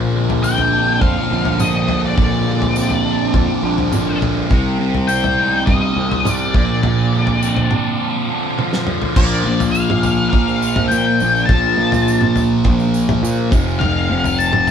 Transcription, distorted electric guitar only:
Already playing: A#2 F3 D4
0.14 D3
0.43 C4
0.72 D4
1.02 F3
1.31 D3
1.60 F3
1.88 D3
2.17 A#2
2.48 D3
2.76 C4
3.05 D4
3.33 F3
3.63 D3
3.91 F3
4.21 D3
4.49 C3
4.79 C3
5.08 C4
5.38 D#4
5.68 G3
5.96 C3
6.25 G3
6.54 A#2
6.83 A#2
7.12 D3
7.41 C4
7.70 D4
7.99 F3
8.29 D3
8.58 F3
8.88 D3
9.16 A#2 F3 A#3
11.48 A#2 F3 A#3
13.51 F2 C3 F3

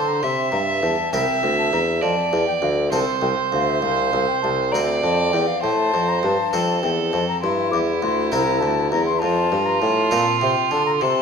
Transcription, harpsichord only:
Already playing: D3
0.23 C3
0.52 G2
0.83 E2
1.13 C2 C4 E4 A#4
1.43 D2
1.73 E2
2.03 F2
2.33 E2
2.62 D2
2.92 C2 C4 F4 A4
3.22 C2
3.52 D2
3.82 C2
4.13 C2
4.44 C2
4.74 D2 C4 F4 A4
5.04 F2
5.33 E2
5.64 A2
5.94 F2
6.23 G2
6.53 F2 C4 F4 A4
6.83 E2
7.13 F2
7.44 G2
7.73 E2
8.02 D2
8.32 C2 C4 E4 A#4
8.63 D2
8.92 E2
9.22 F2
9.52 G2
9.82 A2
10.11 A#2 C4 F4 A4
10.41 C3
10.71 D3
11.01 C3

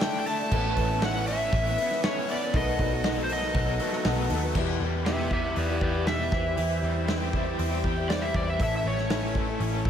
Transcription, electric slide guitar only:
0.03 G5
0.20 G5
0.27 A5
1.04 F#5
1.28 E5
2.05 C#5
2.32 D5
2.57 D#5
3.24 C5
3.33 D#5
5.06 G4 E5
5.33 G4 E5
5.58 B4 D5
5.83 B4 D5
6.08 E5
8.09 D5
8.22 E5
8.36 D5
8.50 E5
8.63 E5
8.76 E5
8.87 C#5

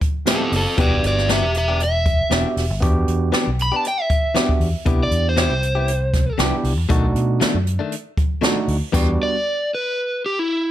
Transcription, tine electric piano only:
0.26 B3 C4 E4 G4
0.77 B3 D4 F#4 G4
2.30 B3 D4 F#4 G4
2.81 B3 D4 F#4 G4
4.34 B3 D4 F#4 G4
4.85 B3 D4 E4 G4
6.38 B3 D4 E4 G4
6.89 A3 D4 D#4 F#4
8.42 A3 D4 D#4 F#4
8.93 G3 B3 D4 F#4

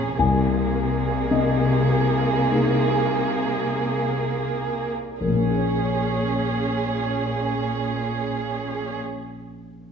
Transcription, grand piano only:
Already playing: A#1 A#3 C#4 G#4 G#5 A#5
0.19 C2 G#5
1.31 C3 D#5
2.51 A#3 D#4 G#4
5.21 A#1 A#4
5.28 A#2
5.35 A#3
5.42 C#4
5.49 G#4
5.56 C#5

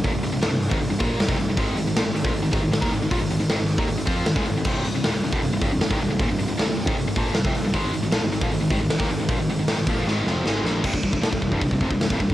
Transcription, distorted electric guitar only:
0.04 D#2 A#2
0.13 C2 G2
0.23 C2 G2
0.32 C2 G2
0.41 C2 G2
0.50 C2 G2
0.69 G#2 D#3
0.80 C2 G2
0.90 C2 G2
0.98 A#2 F3 A#3
1.18 C2 G2
1.28 F2 C3
1.39 C2 G2
1.50 C2 G2
1.57 G#2 D#3 G#3
1.78 G#2 D#3
1.87 G#2 D#3
1.96 A#2 F3
2.05 G#2 D#3
2.15 G#2 D#3
2.24 A#2 F3
2.34 G#2 D#3
2.42 G#2 D#3
2.51 G#2 D#3
2.62 G#2 D#3
2.71 G#2 D#3
2.81 D#3 A#3
2.91 G#2 D#3
3.02 G#2 D#3
3.10 A#2 F3
3.21 G#2 D#3
3.30 G#2 D#3
3.39 G#2 D#3
3.50 G#2 D#3
3.59 G#2 D#3
3.79 D#3 A#3
3.88 G#2 D#3
3.98 G#2 D#3
4.06 F3 C4 F4
4.26 G#2 D#3
4.36 C#3 G#3
4.46 G#2 D#3
4.57 G#2 D#3
4.66 C2 G2 C3
4.86 C2 G2
4.95 C2 G2
5.04 D#2 A#2
5.13 C2 G2
5.23 C2 G2
5.33 D2 A2
5.43 C2 G2
5.53 C2 G2
5.62 C2 G2
5.72 C2 G2
5.81 C2 G2
5.90 G#2 D#3
6.01 C2 G2
6.10 C2 G2
6.20 D#2 A#2
6.30 C2 G2
6.38 C2 G2
6.48 C2 G2
6.57 C2 G2
6.67 C2 G2
6.87 G#2 D#3
6.98 C2 G2
7.07 C2 G2
7.17 A#2 F3 A#3
7.36 C2 G2
7.46 F2 C3
7.57 C2 G2
7.65 C2 G2
7.74 G#2 D#3 G#3
7.92 G#2 D#3
8.03 G#2 D#3
8.11 A#2 F3
8.23 G#2 D#3
8.32 G#2 D#3
8.42 A#2 F3
8.53 G#2 D#3
8.60 G#2 D#3
8.71 G#2 D#3
8.81 G#2 D#3
8.90 G#2 D#3
8.99 D#3 A#3
9.10 G#2 D#3
9.20 G#2 D#3
9.29 A#2 F3
9.39 G#2 D#3
9.50 G#2 D#3
9.59 G#2 D#3
9.68 G#2 D#3
9.78 G#2 D#3
9.88 A#2 F3
9.99 A#2 F3
10.08 G#2 D#3 G#3
10.27 F2 C3 F3
10.45 G#2 D#3 G#3
10.64 A#2 F3 A#3
10.84 C2 G2
10.93 C2 G2
11.03 C2 G2
11.12 C2 G2
11.21 A#2 F3
11.31 C2 G2
11.42 C2 G2
11.52 C2 G2
11.63 C2 G2
11.73 C2 G2
11.81 F2 C3
11.92 C2 G2
12.03 C2 G2
12.11 C2 G2
12.20 C2 G2

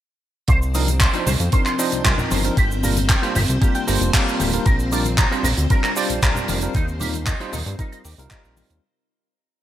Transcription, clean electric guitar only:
0.49 C5
0.75 D#5
1.01 C6
1.14 C5
1.27 C5
1.53 C5
1.66 C6
1.79 D#5
2.05 C6
2.31 C5
2.57 G4
2.83 A#4
3.09 G5
3.22 G4
3.35 G4
3.61 G4
3.75 G5
3.87 A#4
4.14 G5
4.40 G4
4.65 A#4
4.92 D5
5.18 A#5
5.32 A#4
5.44 A#4
5.71 A#4
5.84 A#5
5.97 D5
6.23 A#5
6.49 A#4
6.75 D#4
7.00 G4
7.26 D#5
7.40 D#4
7.53 D#4
7.79 D#4
7.92 D#5
8.05 G4
8.31 D#5
8.57 D#4

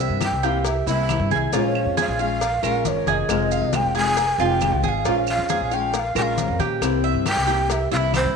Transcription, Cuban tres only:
0.00 E5
0.43 G4
0.87 E4
1.31 G#4
1.53 F4
1.97 G#4
2.19 F5
2.63 A#4
3.08 G#4
3.52 F5
3.95 G#4
4.40 F4
4.84 G#4
5.06 F4
5.50 G#4
5.71 F5
6.16 A#4
6.60 G4
7.04 E5
7.47 G4
7.92 E4

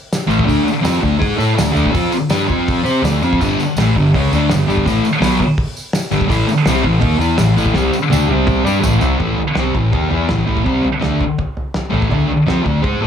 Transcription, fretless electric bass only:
0.28 A1
0.48 D2
0.64 muted fretless electric bass stroke
0.84 F2
1.03 D2
1.22 G#2
1.38 A2
1.57 D2
1.76 D2
1.94 F2
2.11 muted fretless electric bass stroke
2.30 G2
2.49 F2
2.84 C3
3.02 D2
3.22 F2
3.41 G1
3.76 A1
3.95 G1
4.14 C#2
4.32 D2
4.50 G1
4.68 G1
4.86 A1
5.20 B1
6.11 G1
6.30 A1
6.66 C2
6.84 A1
7.02 D#2
7.18 E2
7.38 A1
7.57 A1
7.74 C2
7.94 muted fretless electric bass stroke
8.12 D2
8.30 C2
8.66 G2
8.85 A1
9.01 C2
9.20 A1
9.55 C2
9.75 A1
9.92 D#2
10.11 E2
10.29 A1
10.46 A1
10.66 C2
11.02 D2
11.92 A1
12.11 D2
12.46 F2
12.65 D2
12.84 G#2
13.00 A2

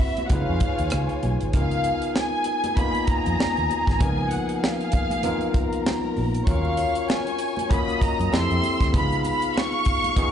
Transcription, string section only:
Already playing: F#4 E5 B5
0.30 F4 C#5 G#5
1.55 G#4 G#5
5.55 A#4 A#5
6.47 C#5 C#6
7.70 D#5 D#6
8.32 E5 E6
8.94 F5 F6

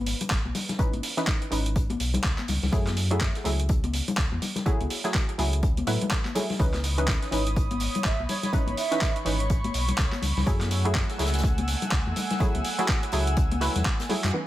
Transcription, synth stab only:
Already playing: E3 C#4 D#4 B4
0.79 E3 C#4 D#4 B4
1.17 E3 C#4 D#4 B4
1.51 E3 C#4 D#4 B4
2.72 F#3 A3 E4 G#4
3.11 F#3 A3 E4 G#4
3.44 F#3 A3 E4 G#4
4.66 F#3 A3 E4 G#4
5.04 F#3 A3 E4 G#4
5.38 F#3 A3 E4 G#4
5.87 F#3 A3 E4 B4
6.35 F#3 A3 E4 G#4
6.59 E3 C#4 D#4 B4
6.98 E3 C#4 D#4 B4
7.31 E3 C#4 D#4 B4
8.53 E3 C#4 D#4 B4
8.91 E3 C#4 D#4 B4
9.25 E3 C#4 D#4 B4
10.46 F#3 A3 E4 G#4
10.85 F#3 A3 E4 G#4
11.18 F#3 A3 E4 G#4
12.40 F#3 A3 E4 G#4
12.78 F#3 A3 E4 G#4
13.12 F#3 A3 E4 G#4
13.61 F#3 A3 E4 B4
14.09 F#3 A3 E4 G#4
14.33 E3 C#4 D#4 B4

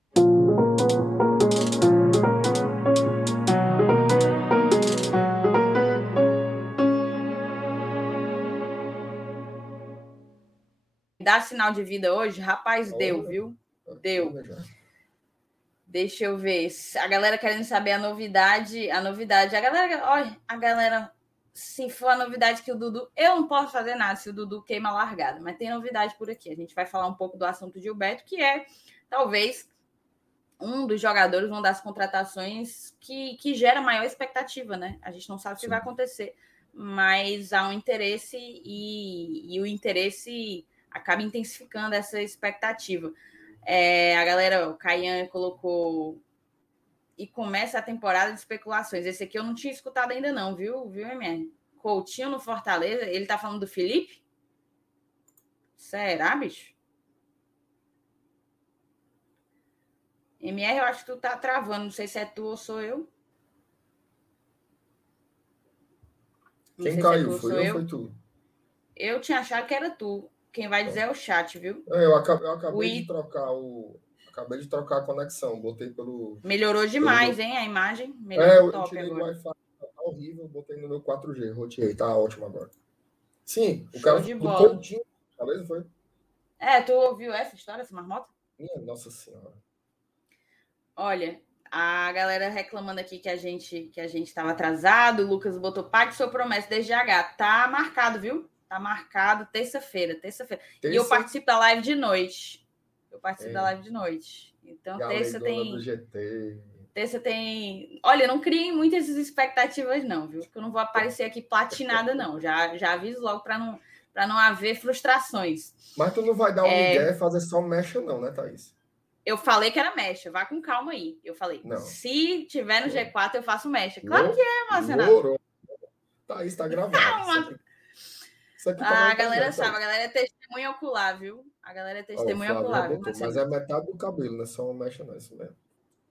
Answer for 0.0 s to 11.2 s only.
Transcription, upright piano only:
0.16 F3 F4
0.48 G#3 G#4
0.58 A#3 A#4
0.79 B3 B4
1.20 A#3 A#4
1.40 G#3 G#4
1.82 F3 F4
2.14 G#3 G#4
2.23 A#3 A#4
2.44 B3 B4
2.85 C#4 C#5
3.47 F#3 F#4
3.79 G#3 G#4
3.89 A#3 A#4
4.09 B3 B4
4.51 A#3 A#4
4.72 G#3 G#4
5.13 F#3 F#4
5.44 G#3 G#4
5.54 A#3 A#4
5.75 B3 B4
6.16 C#4 C#5
6.78 C#4

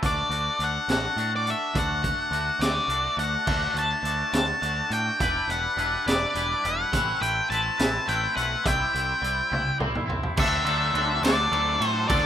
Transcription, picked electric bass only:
0.03 D2
0.29 D2
0.59 D2
0.88 A1
1.16 A2
1.75 D2
2.31 D2
2.59 D2
2.88 C2
3.17 D2
3.47 D2
3.74 D2
4.03 D2
4.33 D2
4.62 D2
4.90 A2
5.20 E1
5.48 E1
5.77 E1
6.06 E1
6.35 E1
6.65 E1
6.93 A1
7.21 A1
7.50 A1
7.79 A1
8.08 A1
8.37 B1
8.65 C2
8.94 C2
9.22 C2
9.52 C2
9.80 C2
10.09 C2
10.38 D2
10.64 D2
10.94 D2
11.22 D2
11.52 D2
11.80 A2
12.10 D2

